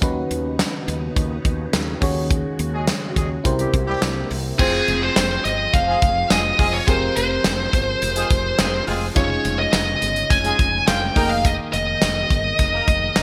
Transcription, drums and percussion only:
0.02 kick loud
0.02 closed hi-hat medium
0.31 closed hi-hat medium
0.59 snare loud
0.59 closed hi-hat medium
0.59 tambourine medium
0.88 closed hi-hat medium
1.16 kick medium
1.16 closed hi-hat medium
1.45 kick loud
1.45 closed hi-hat medium
1.73 snare loud
1.73 closed hi-hat loud
1.73 tambourine medium
2.02 kick medium
2.02 open hi-hat medium
2.30 kick loud
2.30 closed hi-hat medium
2.59 closed hi-hat medium
2.87 snare loud
2.87 closed hi-hat medium
2.87 tambourine medium
3.16 kick medium
3.16 closed hi-hat medium
3.45 kick medium
3.45 closed hi-hat medium
3.59 closed hi-hat medium
3.73 kick medium
3.73 closed hi-hat medium
4.02 snare loud
4.02 closed hi-hat loud
4.02 tambourine medium
4.30 open hi-hat medium
4.59 kick loud
4.59 crash loud
4.88 closed hi-hat medium
5.16 snare loud
5.16 closed hi-hat loud
5.16 tambourine medium
5.45 closed hi-hat medium
5.74 kick medium
5.74 closed hi-hat medium
6.02 kick loud
6.02 closed hi-hat medium
6.30 snare loud
6.30 closed hi-hat loud
6.30 tambourine medium
6.59 kick medium
6.59 open hi-hat medium
6.88 kick loud
6.88 closed hi-hat loud
7.16 closed hi-hat medium
7.44 snare loud
7.44 closed hi-hat loud
7.44 tambourine medium
7.73 kick loud
7.73 closed hi-hat medium
8.02 closed hi-hat medium
8.16 closed hi-hat medium
8.30 kick loud
8.30 closed hi-hat medium
8.59 snare loud
8.59 closed hi-hat loud
8.59 tambourine medium
8.87 open hi-hat medium
9.16 kick loud
9.16 closed hi-hat medium
9.45 closed hi-hat medium
9.73 snare loud
9.73 closed hi-hat medium
9.73 tambourine medium
10.02 closed hi-hat medium
10.16 closed hi-hat medium
10.30 kick loud
10.30 closed hi-hat medium
10.44 closed hi-hat medium
10.59 kick loud
10.59 closed hi-hat medium
10.88 snare loud
10.88 closed hi-hat loud
10.88 tambourine medium
11.16 kick medium
11.16 open hi-hat medium
11.45 kick loud
11.45 closed hi-hat loud
11.73 closed hi-hat medium
12.02 snare loud
12.02 closed hi-hat medium
12.02 tambourine medium
12.30 kick medium
12.30 closed hi-hat medium
12.59 kick medium
12.59 closed hi-hat medium
12.88 kick loud
12.88 closed hi-hat medium
13.16 snare loud
13.16 closed hi-hat loud
13.16 tambourine medium

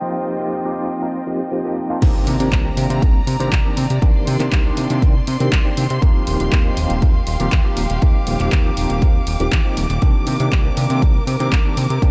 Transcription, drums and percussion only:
2.02 kick loud
2.02 closed hi-hat medium
2.02 crash loud
2.27 open hi-hat loud
2.40 closed hi-hat medium
2.52 kick loud
2.52 clap loud
2.52 closed hi-hat medium
2.77 open hi-hat loud
2.90 closed hi-hat medium
3.02 kick loud
3.02 closed hi-hat medium
3.27 open hi-hat loud
3.40 closed hi-hat medium
3.52 kick loud
3.52 clap loud
3.52 closed hi-hat medium
3.77 open hi-hat loud
3.90 closed hi-hat medium
4.02 kick loud
4.02 closed hi-hat medium
4.27 open hi-hat loud
4.40 clap soft
4.40 closed hi-hat medium
4.52 kick loud
4.52 clap loud
4.52 closed hi-hat medium
4.77 open hi-hat loud
4.90 closed hi-hat medium
5.02 kick loud
5.02 closed hi-hat medium
5.27 open hi-hat loud
5.40 closed hi-hat medium
5.52 kick loud
5.52 clap loud
5.52 closed hi-hat medium
5.77 open hi-hat loud
5.90 closed hi-hat medium
6.02 kick loud
6.02 closed hi-hat medium
6.27 open hi-hat loud
6.40 closed hi-hat medium
6.52 kick loud
6.52 clap loud
6.52 closed hi-hat soft
6.77 open hi-hat loud
6.90 closed hi-hat medium
7.02 kick loud
7.02 closed hi-hat medium
7.27 open hi-hat loud
7.40 closed hi-hat medium
7.52 kick loud
7.52 clap loud
7.52 closed hi-hat medium
7.77 open hi-hat loud
7.90 closed hi-hat medium
8.02 kick loud
8.02 closed hi-hat soft
8.27 open hi-hat loud
8.40 clap soft
8.40 closed hi-hat medium
8.52 kick loud
8.52 clap loud
8.52 closed hi-hat soft
8.77 open hi-hat loud
8.90 closed hi-hat medium
9.02 kick loud
9.02 closed hi-hat soft
9.27 open hi-hat loud
9.40 closed hi-hat medium
9.52 kick loud
9.52 clap loud
9.52 closed hi-hat medium
9.77 open hi-hat loud
9.90 closed hi-hat medium
10.02 kick loud
10.02 closed hi-hat soft
10.27 open hi-hat loud
10.40 closed hi-hat medium
10.52 kick loud
10.52 clap loud
10.52 closed hi-hat soft
10.77 open hi-hat loud
10.90 closed hi-hat medium
11.02 kick loud
11.02 closed hi-hat medium
11.27 open hi-hat loud
11.40 closed hi-hat medium
11.52 kick loud
11.52 clap loud
11.52 closed hi-hat medium
11.77 open hi-hat loud
11.90 closed hi-hat medium
12.02 kick loud
12.02 closed hi-hat medium

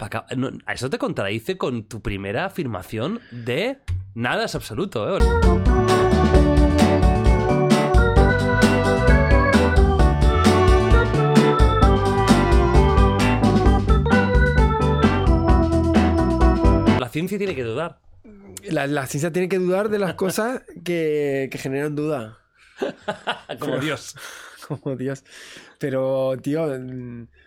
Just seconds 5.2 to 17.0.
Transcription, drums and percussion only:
5.20 kick medium
5.20 closed hi-hat medium
5.20 tambourine medium
5.42 kick medium
5.42 closed hi-hat loud
5.42 tambourine soft
5.66 kick medium
5.66 closed hi-hat medium
5.89 snare medium
5.89 clap medium
5.89 tambourine medium
6.11 snare medium
6.11 tambourine medium
6.24 snare medium
6.34 kick loud
6.34 closed hi-hat medium
6.34 tambourine medium
6.57 kick medium
6.57 closed hi-hat medium
6.57 tambourine medium
6.70 closed hi-hat soft
6.79 snare loud
6.79 clap loud
6.79 closed hi-hat medium
6.79 tambourine loud
7.02 kick medium
7.02 closed hi-hat medium
7.02 tambourine medium
7.15 closed hi-hat soft
7.24 kick medium
7.24 closed hi-hat loud
7.24 tambourine soft
7.38 snare soft
7.49 closed hi-hat medium
7.70 snare loud
7.70 clap medium
7.70 closed hi-hat medium
7.70 tambourine medium
7.94 kick medium
7.94 closed hi-hat medium
7.94 tambourine medium
8.16 kick loud
8.16 closed hi-hat medium
8.16 tambourine medium
8.28 snare soft
8.39 closed hi-hat medium
8.39 tambourine medium
8.62 snare loud
8.62 clap medium
8.62 closed hi-hat loud
8.62 tambourine loud
8.84 closed hi-hat medium
8.84 tambourine medium
8.97 closed hi-hat medium
9.07 kick loud
9.07 closed hi-hat loud
9.31 kick medium
9.31 closed hi-hat medium
9.53 snare loud
9.53 clap medium
9.53 closed hi-hat medium
9.53 tambourine medium
9.76 kick medium
9.76 open hi-hat soft
9.76 tambourine medium
9.99 kick loud
9.99 closed hi-hat medium
9.99 tambourine medium
10.21 kick medium
10.21 closed hi-hat medium
10.21 tambourine medium
10.45 snare loud
10.45 clap loud
10.45 closed hi-hat medium
10.45 tambourine medium
10.67 kick loud
10.67 closed hi-hat medium
10.67 tambourine medium
10.80 closed hi-hat medium
10.91 kick medium
10.91 closed hi-hat loud
11.04 snare soft
11.14 closed hi-hat medium
11.36 snare loud
11.36 clap medium
11.36 closed hi-hat medium
11.36 tambourine medium
11.59 kick loud
11.59 closed hi-hat medium
11.59 tambourine medium
11.82 kick loud
11.82 closed hi-hat medium
11.82 tambourine medium
11.95 snare soft
12.05 closed hi-hat medium
12.05 tambourine medium
12.18 closed hi-hat soft
12.28 snare loud
12.28 clap loud
12.28 closed hi-hat medium
12.28 tambourine loud
12.52 kick medium
12.52 closed hi-hat medium
12.52 tambourine medium
12.74 kick medium
12.74 closed hi-hat loud
12.74 tambourine soft
12.88 snare soft
12.97 kick medium
12.97 closed hi-hat medium
12.97 tambourine soft
13.20 clap medium
13.20 tambourine medium
13.43 snare medium
13.43 tambourine medium
13.55 snare medium
13.66 kick loud
13.66 closed hi-hat medium
13.78 snare soft
13.89 kick medium
13.89 closed hi-hat medium
14.12 snare loud
14.12 closed hi-hat medium
14.35 kick medium
14.35 closed hi-hat medium
14.46 closed hi-hat medium
14.58 kick medium
14.58 closed hi-hat medium
14.82 closed hi-hat medium
15.03 snare loud
15.03 closed hi-hat medium
15.27 kick medium
15.27 closed hi-hat medium
15.49 kick loud
15.49 closed hi-hat medium
15.61 snare soft
15.72 closed hi-hat medium
15.84 closed hi-hat soft
15.95 snare loud
15.95 closed hi-hat loud
16.18 closed hi-hat medium
16.30 closed hi-hat medium
16.41 kick medium
16.41 closed hi-hat loud
16.54 snare soft
16.65 kick medium
16.65 closed hi-hat medium
16.87 snare loud
16.87 closed hi-hat medium

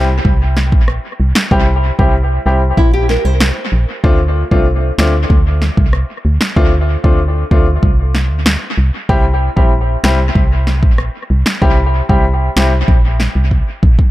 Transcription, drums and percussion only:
0.25 kick medium
0.57 snare medium
0.72 kick medium
0.88 cross-stick medium
1.35 finger snap medium
1.35 snare loud
1.51 kick loud
1.99 kick medium
2.77 kick medium
3.09 snare medium
3.40 finger snap medium
3.40 cross-stick medium
3.40 snare loud
4.04 kick loud
4.51 kick medium
4.99 finger snap medium
4.99 snare loud
5.30 kick medium
5.62 snare medium
5.77 kick medium
5.93 cross-stick medium
6.41 finger snap medium
6.41 snare loud
6.56 kick loud
7.04 kick medium
7.51 kick medium
7.83 kick medium
8.15 snare medium
8.46 finger snap medium
8.46 cross-stick medium
8.46 snare loud
9.09 kick loud
9.57 kick medium
10.04 finger snap medium
10.04 snare loud
10.35 kick medium
10.67 snare medium
10.83 kick medium
10.98 cross-stick medium
11.46 finger snap medium
11.46 snare loud
11.62 kick loud
12.09 kick medium
12.57 finger snap medium
12.57 snare loud
12.88 kick medium
13.20 snare medium
13.51 kick medium
13.83 kick medium
13.99 kick medium

